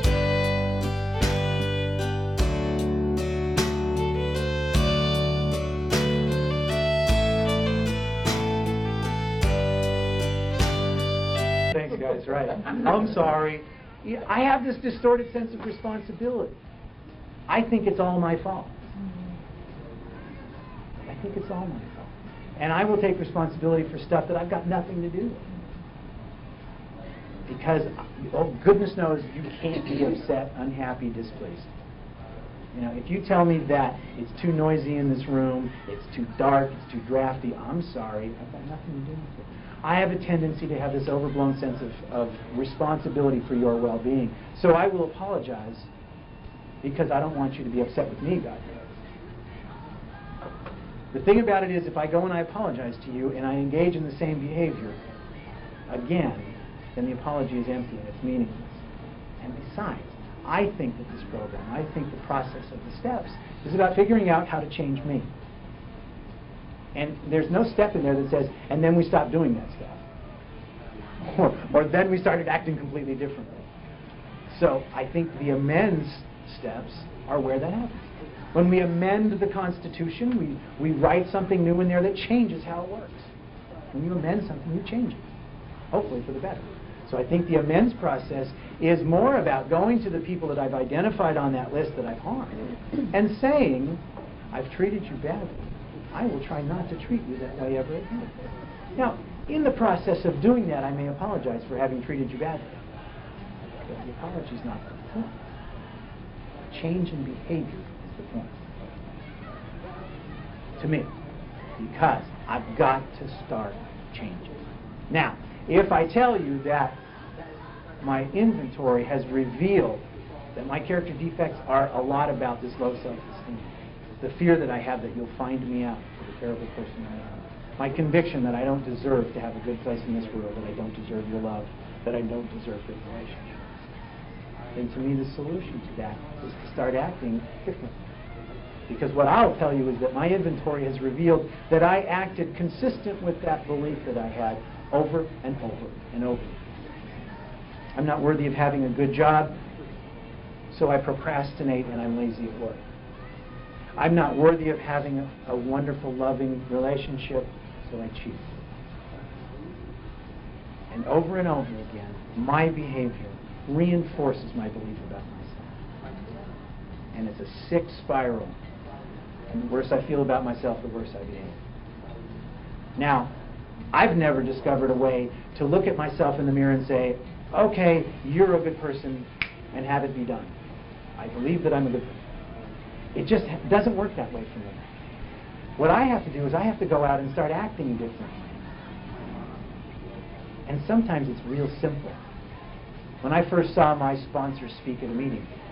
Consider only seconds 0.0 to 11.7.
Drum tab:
HH |xxxxxx|xxxxxx|xxxxxx|xxxxxx|
SD |---o--|---o--|---o--|---o--|
BD |o--o--|o-----|o-----|o-----|

HH |xxxxxx|
SD |---o--|
BD |o--o--|